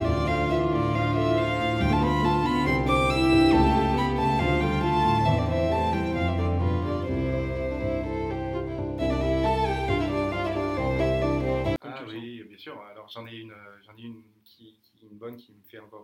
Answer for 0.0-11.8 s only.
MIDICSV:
0, 0, Header, 1, 5, 480
1, 0, Start_track
1, 0, Key_signature, 0, "major"
1, 0, Tempo, 434153
1, 82, Time_signature, 4, 2, 24, 8
1, 6803, Tempo, 472813
1, 9683, Tempo, 445434
1, 12669, End_track
2, 0, Start_track
2, 0, Title_t, "Violin"
2, 0, Program_c, 0, 40
2, 51, Note_on_c, 0, 74, 76
2, 300, Note_on_c, 0, 77, 72
2, 316, Note_off_c, 0, 74, 0
2, 549, Note_off_c, 0, 77, 0
2, 556, Note_on_c, 0, 76, 68
2, 644, Note_off_c, 0, 76, 0
2, 807, Note_on_c, 0, 74, 63
2, 1051, Note_on_c, 0, 77, 67
2, 1068, Note_off_c, 0, 74, 0
2, 1276, Note_off_c, 0, 77, 0
2, 1282, Note_on_c, 0, 76, 76
2, 1524, Note_on_c, 0, 77, 80
2, 1541, Note_off_c, 0, 76, 0
2, 1996, Note_on_c, 0, 79, 86
2, 2013, Note_off_c, 0, 77, 0
2, 2129, Note_on_c, 0, 81, 60
2, 2145, Note_off_c, 0, 79, 0
2, 2238, Note_on_c, 0, 83, 83
2, 2255, Note_off_c, 0, 81, 0
2, 2479, Note_on_c, 0, 81, 74
2, 2495, Note_off_c, 0, 83, 0
2, 2716, Note_on_c, 0, 83, 80
2, 2732, Note_off_c, 0, 81, 0
2, 2942, Note_off_c, 0, 83, 0
2, 2948, Note_on_c, 0, 84, 76
2, 3037, Note_off_c, 0, 84, 0
2, 3180, Note_on_c, 0, 86, 88
2, 3427, Note_on_c, 0, 88, 81
2, 3444, Note_off_c, 0, 86, 0
2, 3899, Note_on_c, 0, 81, 88
2, 3915, Note_off_c, 0, 88, 0
2, 4388, Note_off_c, 0, 81, 0
2, 4398, Note_on_c, 0, 83, 76
2, 4487, Note_off_c, 0, 83, 0
2, 4620, Note_on_c, 0, 81, 79
2, 4855, Note_on_c, 0, 77, 72
2, 4872, Note_off_c, 0, 81, 0
2, 5091, Note_on_c, 0, 79, 77
2, 5107, Note_off_c, 0, 77, 0
2, 5340, Note_off_c, 0, 79, 0
2, 5347, Note_on_c, 0, 81, 83
2, 5812, Note_on_c, 0, 76, 71
2, 5829, Note_off_c, 0, 81, 0
2, 5951, Note_on_c, 0, 74, 58
2, 5967, Note_off_c, 0, 76, 0
2, 6063, Note_off_c, 0, 74, 0
2, 6070, Note_on_c, 0, 76, 69
2, 6320, Note_on_c, 0, 81, 73
2, 6336, Note_off_c, 0, 76, 0
2, 6555, Note_on_c, 0, 79, 62
2, 6572, Note_off_c, 0, 81, 0
2, 6795, Note_off_c, 0, 79, 0
2, 6802, Note_on_c, 0, 77, 60
2, 6927, Note_on_c, 0, 76, 49
2, 6942, Note_off_c, 0, 77, 0
2, 7030, Note_off_c, 0, 76, 0
2, 7037, Note_on_c, 0, 74, 60
2, 7118, Note_off_c, 0, 74, 0
2, 7267, Note_on_c, 0, 71, 52
2, 7501, Note_off_c, 0, 71, 0
2, 7512, Note_on_c, 0, 74, 51
2, 7742, Note_off_c, 0, 74, 0
2, 7749, Note_on_c, 0, 72, 57
2, 9416, Note_off_c, 0, 72, 0
2, 9680, Note_on_c, 0, 76, 71
2, 9800, Note_on_c, 0, 74, 65
2, 9816, Note_off_c, 0, 76, 0
2, 9924, Note_on_c, 0, 76, 68
2, 9940, Note_off_c, 0, 74, 0
2, 10169, Note_on_c, 0, 81, 74
2, 10185, Note_off_c, 0, 76, 0
2, 10405, Note_on_c, 0, 79, 65
2, 10421, Note_off_c, 0, 81, 0
2, 10643, Note_on_c, 0, 77, 70
2, 10659, Note_off_c, 0, 79, 0
2, 10766, Note_off_c, 0, 77, 0
2, 10778, Note_on_c, 0, 76, 57
2, 10876, Note_off_c, 0, 76, 0
2, 10882, Note_on_c, 0, 74, 72
2, 11110, Note_on_c, 0, 77, 71
2, 11126, Note_off_c, 0, 74, 0
2, 11238, Note_off_c, 0, 77, 0
2, 11251, Note_on_c, 0, 76, 66
2, 11298, Note_off_c, 0, 76, 0
2, 11347, Note_on_c, 0, 74, 68
2, 11596, Note_on_c, 0, 72, 81
2, 11612, Note_off_c, 0, 74, 0
2, 11846, Note_on_c, 0, 76, 74
2, 11862, Note_off_c, 0, 72, 0
2, 12079, Note_on_c, 0, 74, 68
2, 12095, Note_off_c, 0, 76, 0
2, 12308, Note_off_c, 0, 74, 0
2, 12314, Note_on_c, 0, 72, 69
2, 12544, Note_off_c, 0, 72, 0
2, 12551, Note_on_c, 0, 76, 72
2, 12637, Note_off_c, 0, 76, 0
2, 12669, End_track
3, 0, Start_track
3, 0, Title_t, "Grand piano"
3, 0, Program_c, 1, 0
3, 0, Control_c, 1, 64, 127
3, 83, Note_on_c, 1, 38, 48
3, 102, Control_c, 1, 64, 0
3, 280, Control_c, 1, 64, 127
3, 320, Note_on_c, 1, 69, 43
3, 565, Note_on_c, 1, 65, 40
3, 707, Note_off_c, 1, 69, 0
3, 808, Note_on_c, 1, 45, 37
3, 950, Note_off_c, 1, 65, 0
3, 1017, Note_off_c, 1, 38, 0
3, 1052, Note_on_c, 1, 62, 43
3, 1192, Note_off_c, 1, 45, 0
3, 1291, Note_on_c, 1, 69, 46
3, 1432, Note_off_c, 1, 62, 0
3, 1536, Note_on_c, 1, 65, 42
3, 1666, Note_off_c, 1, 69, 0
3, 1768, Note_on_c, 1, 45, 40
3, 1905, Note_off_c, 1, 65, 0
3, 1998, Note_off_c, 1, 45, 0
3, 2003, Note_on_c, 1, 38, 57
3, 2012, Control_c, 1, 64, 0
3, 2201, Control_c, 1, 64, 127
3, 2239, Note_on_c, 1, 71, 46
3, 2475, Note_on_c, 1, 65, 48
3, 2617, Note_off_c, 1, 71, 0
3, 2698, Note_on_c, 1, 50, 44
3, 2857, Note_off_c, 1, 65, 0
3, 2927, Note_off_c, 1, 38, 0
3, 2945, Note_off_c, 1, 50, 0
3, 2947, Note_on_c, 1, 36, 55
3, 2970, Control_c, 1, 64, 0
3, 3124, Control_c, 1, 64, 127
3, 3189, Note_on_c, 1, 72, 49
3, 3437, Note_on_c, 1, 67, 42
3, 3576, Note_off_c, 1, 72, 0
3, 3677, Note_on_c, 1, 43, 46
3, 3820, Note_off_c, 1, 67, 0
3, 3885, Note_off_c, 1, 36, 0
3, 3915, Note_on_c, 1, 37, 58
3, 3917, Note_off_c, 1, 43, 0
3, 3937, Control_c, 1, 64, 0
3, 4084, Control_c, 1, 64, 127
3, 4158, Note_on_c, 1, 69, 49
3, 4394, Note_on_c, 1, 67, 45
3, 4540, Note_off_c, 1, 69, 0
3, 4628, Note_on_c, 1, 49, 41
3, 4776, Note_off_c, 1, 67, 0
3, 4843, Note_off_c, 1, 37, 0
3, 4867, Note_on_c, 1, 38, 49
3, 4869, Note_off_c, 1, 49, 0
3, 4893, Control_c, 1, 64, 0
3, 5084, Control_c, 1, 64, 127
3, 5107, Note_on_c, 1, 69, 47
3, 5335, Note_on_c, 1, 65, 39
3, 5494, Note_off_c, 1, 69, 0
3, 5582, Note_on_c, 1, 45, 42
3, 5729, Note_off_c, 1, 65, 0
3, 5802, Note_off_c, 1, 38, 0
3, 5829, Note_off_c, 1, 45, 0
3, 5829, Note_on_c, 1, 40, 54
3, 5856, Control_c, 1, 64, 0
3, 6040, Control_c, 1, 64, 127
3, 6053, Note_on_c, 1, 72, 45
3, 6298, Note_on_c, 1, 67, 38
3, 6450, Note_off_c, 1, 72, 0
3, 6548, Note_on_c, 1, 52, 36
3, 6697, Note_off_c, 1, 67, 0
3, 6773, Note_off_c, 1, 40, 0
3, 6800, Note_off_c, 1, 52, 0
3, 6800, Note_on_c, 1, 41, 43
3, 6824, Control_c, 1, 64, 0
3, 7008, Control_c, 1, 64, 127
3, 7029, Note_on_c, 1, 69, 34
3, 7034, Note_on_c, 1, 74, 38
3, 7242, Note_off_c, 1, 69, 0
3, 7245, Note_off_c, 1, 74, 0
3, 7253, Note_off_c, 1, 41, 0
3, 7281, Note_on_c, 1, 43, 36
3, 7291, Control_c, 1, 64, 0
3, 7484, Control_c, 1, 64, 127
3, 7507, Note_on_c, 1, 67, 27
3, 7515, Note_on_c, 1, 74, 31
3, 7726, Note_off_c, 1, 67, 0
3, 7730, Note_off_c, 1, 74, 0
3, 7742, Note_off_c, 1, 43, 0
3, 7749, Note_on_c, 1, 36, 39
3, 7770, Control_c, 1, 64, 0
3, 7921, Control_c, 1, 64, 127
3, 8000, Note_on_c, 1, 72, 36
3, 8233, Note_on_c, 1, 67, 29
3, 8392, Note_off_c, 1, 72, 0
3, 8489, Note_on_c, 1, 43, 28
3, 8630, Note_off_c, 1, 67, 0
3, 8702, Note_off_c, 1, 36, 0
3, 8730, Note_on_c, 1, 64, 29
3, 8877, Note_off_c, 1, 43, 0
3, 8988, Note_on_c, 1, 72, 29
3, 9115, Note_off_c, 1, 64, 0
3, 9232, Note_on_c, 1, 67, 31
3, 9363, Note_off_c, 1, 72, 0
3, 9471, Note_on_c, 1, 43, 29
3, 9604, Note_off_c, 1, 67, 0
3, 9696, Note_off_c, 1, 43, 0
3, 9702, Note_on_c, 1, 36, 53
3, 9706, Control_c, 1, 64, 0
3, 9871, Control_c, 1, 64, 127
3, 9928, Note_on_c, 1, 67, 44
3, 10165, Note_on_c, 1, 76, 49
3, 10315, Note_off_c, 1, 67, 0
3, 10400, Note_on_c, 1, 67, 41
3, 10554, Note_off_c, 1, 76, 0
3, 10630, Note_off_c, 1, 36, 0
3, 10642, Note_on_c, 1, 43, 50
3, 10646, Note_off_c, 1, 67, 0
3, 10671, Control_c, 1, 64, 0
3, 10818, Control_c, 1, 64, 127
3, 10883, Note_on_c, 1, 67, 44
3, 11126, Note_on_c, 1, 77, 42
3, 11267, Note_off_c, 1, 67, 0
3, 11362, Note_on_c, 1, 67, 47
3, 11508, Note_off_c, 1, 77, 0
3, 11571, Note_off_c, 1, 43, 0
3, 11602, Note_off_c, 1, 67, 0
3, 11607, Note_on_c, 1, 36, 56
3, 11625, Control_c, 1, 64, 0
3, 11768, Control_c, 1, 64, 127
3, 11835, Note_on_c, 1, 67, 44
3, 12072, Note_on_c, 1, 76, 45
3, 12225, Note_off_c, 1, 67, 0
3, 12305, Note_on_c, 1, 67, 42
3, 12463, Note_off_c, 1, 76, 0
3, 12537, Note_off_c, 1, 36, 0
3, 12552, Note_on_c, 1, 43, 42
3, 12669, Note_off_c, 1, 43, 0
3, 12669, Note_off_c, 1, 67, 0
3, 12669, End_track
4, 0, Start_track
4, 0, Title_t, "Violin"
4, 0, Program_c, 2, 40
4, 85, Note_on_c, 2, 65, 54
4, 1956, Note_off_c, 2, 65, 0
4, 1992, Note_on_c, 2, 65, 54
4, 2953, Note_on_c, 2, 67, 63
4, 2970, Note_off_c, 2, 65, 0
4, 4871, Note_on_c, 2, 65, 55
4, 4888, Note_off_c, 2, 67, 0
4, 5821, Note_off_c, 2, 65, 0
4, 5827, Note_on_c, 2, 60, 50
4, 7265, Note_on_c, 2, 65, 40
4, 7280, Note_off_c, 2, 60, 0
4, 7748, Note_off_c, 2, 65, 0
4, 7762, Note_on_c, 2, 64, 36
4, 8191, Note_off_c, 2, 64, 0
4, 8229, Note_on_c, 2, 64, 43
4, 8281, Note_off_c, 2, 64, 0
4, 8385, Note_on_c, 2, 62, 39
4, 8487, Note_off_c, 2, 62, 0
4, 8493, Note_on_c, 2, 64, 43
4, 8730, Note_off_c, 2, 64, 0
4, 8742, Note_on_c, 2, 69, 50
4, 8984, Note_on_c, 2, 67, 43
4, 8999, Note_off_c, 2, 69, 0
4, 9217, Note_off_c, 2, 67, 0
4, 9228, Note_on_c, 2, 65, 38
4, 9272, Note_off_c, 2, 65, 0
4, 9366, Note_on_c, 2, 64, 41
4, 9473, Note_on_c, 2, 62, 35
4, 9488, Note_off_c, 2, 64, 0
4, 9697, Note_off_c, 2, 62, 0
4, 9708, Note_on_c, 2, 64, 69
4, 9752, Note_off_c, 2, 64, 0
4, 9825, Note_on_c, 2, 62, 53
4, 9870, Note_off_c, 2, 62, 0
4, 9948, Note_on_c, 2, 64, 64
4, 10184, Note_on_c, 2, 69, 71
4, 10200, Note_off_c, 2, 64, 0
4, 10435, Note_on_c, 2, 67, 59
4, 10451, Note_off_c, 2, 69, 0
4, 10664, Note_on_c, 2, 65, 63
4, 10680, Note_off_c, 2, 67, 0
4, 10777, Note_off_c, 2, 65, 0
4, 10785, Note_on_c, 2, 64, 53
4, 10830, Note_off_c, 2, 64, 0
4, 10909, Note_on_c, 2, 62, 58
4, 11126, Note_off_c, 2, 62, 0
4, 11132, Note_on_c, 2, 65, 61
4, 11269, Note_on_c, 2, 64, 54
4, 11285, Note_off_c, 2, 65, 0
4, 11377, Note_on_c, 2, 62, 54
4, 11393, Note_off_c, 2, 64, 0
4, 11609, Note_off_c, 2, 62, 0
4, 11619, Note_on_c, 2, 60, 62
4, 11705, Note_off_c, 2, 60, 0
4, 11840, Note_on_c, 2, 64, 60
4, 11926, Note_off_c, 2, 64, 0
4, 12083, Note_on_c, 2, 62, 57
4, 12315, Note_off_c, 2, 62, 0
4, 12321, Note_on_c, 2, 60, 62
4, 12548, Note_off_c, 2, 60, 0
4, 12554, Note_on_c, 2, 64, 69
4, 12640, Note_off_c, 2, 64, 0
4, 12669, End_track
5, 0, Start_track
5, 0, Title_t, "Cello"
5, 0, Program_c, 3, 42
5, 42, Note_on_c, 3, 50, 61
5, 279, Note_off_c, 3, 50, 0
5, 286, Note_on_c, 3, 53, 55
5, 540, Note_off_c, 3, 53, 0
5, 552, Note_on_c, 3, 52, 56
5, 806, Note_on_c, 3, 50, 62
5, 822, Note_off_c, 3, 52, 0
5, 1035, Note_on_c, 3, 53, 57
5, 1051, Note_off_c, 3, 50, 0
5, 1272, Note_on_c, 3, 52, 62
5, 1288, Note_off_c, 3, 53, 0
5, 1493, Note_on_c, 3, 53, 70
5, 1509, Note_off_c, 3, 52, 0
5, 1958, Note_off_c, 3, 53, 0
5, 1964, Note_on_c, 3, 55, 75
5, 2018, Note_off_c, 3, 55, 0
5, 2094, Note_on_c, 3, 57, 51
5, 2146, Note_off_c, 3, 57, 0
5, 2204, Note_on_c, 3, 59, 63
5, 2293, Note_off_c, 3, 59, 0
5, 2437, Note_on_c, 3, 57, 60
5, 2526, Note_off_c, 3, 57, 0
5, 2677, Note_on_c, 3, 59, 71
5, 2920, Note_on_c, 3, 60, 68
5, 2937, Note_off_c, 3, 59, 0
5, 3149, Note_off_c, 3, 60, 0
5, 3155, Note_on_c, 3, 62, 73
5, 3244, Note_off_c, 3, 62, 0
5, 3411, Note_on_c, 3, 64, 80
5, 3891, Note_on_c, 3, 57, 77
5, 3907, Note_off_c, 3, 64, 0
5, 4362, Note_on_c, 3, 59, 65
5, 4379, Note_off_c, 3, 57, 0
5, 4621, Note_on_c, 3, 57, 67
5, 4637, Note_off_c, 3, 59, 0
5, 4869, Note_on_c, 3, 53, 67
5, 4885, Note_off_c, 3, 57, 0
5, 5089, Note_on_c, 3, 55, 63
5, 5106, Note_off_c, 3, 53, 0
5, 5338, Note_on_c, 3, 57, 61
5, 5354, Note_off_c, 3, 55, 0
5, 5818, Note_off_c, 3, 57, 0
5, 5825, Note_on_c, 3, 52, 64
5, 5875, Note_off_c, 3, 52, 0
5, 5944, Note_on_c, 3, 50, 51
5, 6064, Note_on_c, 3, 52, 53
5, 6080, Note_off_c, 3, 50, 0
5, 6293, Note_off_c, 3, 52, 0
5, 6300, Note_on_c, 3, 57, 58
5, 6543, Note_on_c, 3, 55, 47
5, 6560, Note_off_c, 3, 57, 0
5, 6799, Note_on_c, 3, 53, 50
5, 6814, Note_off_c, 3, 55, 0
5, 6910, Note_off_c, 3, 53, 0
5, 6916, Note_on_c, 3, 52, 49
5, 6963, Note_off_c, 3, 52, 0
5, 7035, Note_on_c, 3, 50, 55
5, 7256, Note_on_c, 3, 47, 51
5, 7271, Note_off_c, 3, 50, 0
5, 7488, Note_off_c, 3, 47, 0
5, 7494, Note_on_c, 3, 50, 40
5, 7739, Note_off_c, 3, 50, 0
5, 7745, Note_on_c, 3, 48, 49
5, 9414, Note_off_c, 3, 48, 0
5, 10161, Note_on_c, 3, 55, 51
5, 10524, Note_off_c, 3, 55, 0
5, 11117, Note_on_c, 3, 53, 55
5, 11476, Note_off_c, 3, 53, 0
5, 12066, Note_on_c, 3, 52, 49
5, 12432, Note_off_c, 3, 52, 0
5, 12669, End_track
0, 0, End_of_file